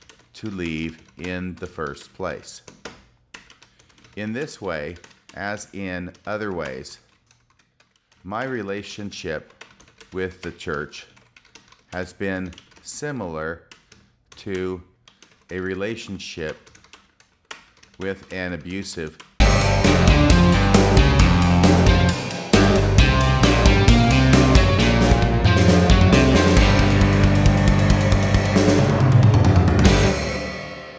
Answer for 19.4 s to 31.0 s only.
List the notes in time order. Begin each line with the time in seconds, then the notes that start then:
19.40 G1 G2, kick
19.61 ride
19.84 F1 F2, snare, ride
20.07 D2 D3, kick, ride
20.29 F2 F3, kick, ride
20.52 G1 G2, ride
20.74 snare, ride
20.97 C#2 C#3, kick, ride
21.19 F1 F2, kick, ride
21.42 ride
21.63 snare, ride
21.86 F2 F3, kick, ride
22.09 ride
22.31 ride
22.53 G1 G2, snare, ride
22.75 G1 G2, ride
22.97 C2 C3, kick, ride
23.21 ride
23.41 A#1 A#2, snare, ride
23.65 G2 G3, kick, ride
23.87 A#2 A#3, kick, ride
24.08 C2 C3, ride
24.33 snare, ride
24.54 F#2 F#3, kick, ride
24.77 A#1 A#2, snare
25.01 snare
25.11 kick
25.22 kick
25.43 F2 F3, mid tom
25.57 snare
25.68 snare
25.89 F#2 F#3, kick
26.01 mid tom
26.11 C2 C3, snare
26.34 F2 F3, snare
26.46 snare
26.56 G1 G2 D3, kick, crash
26.62 G3
26.79 kick, crash
26.90 crash
27.01 kick, crash
27.13 crash
27.24 kick, crash
27.35 crash
27.46 kick, crash
27.57 crash
27.68 kick, crash
27.79 crash
27.90 kick, crash
28.01 crash
28.12 kick, crash
28.22 crash
28.34 kick, crash
28.45 crash
28.56 snare
28.68 snare
28.78 high tom
28.90 high tom
29.00 high tom
29.12 mid tom
29.23 mid tom
29.34 mid tom
29.45 mid tom
29.56 mid tom
29.68 floor tom
29.79 floor tom
29.85 G1 G2 D3, kick, snare, crash
29.89 G3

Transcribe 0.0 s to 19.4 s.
to leave in the first place. In this way, as in other ways, my relationship with the church has been similar to a relationship with an abusive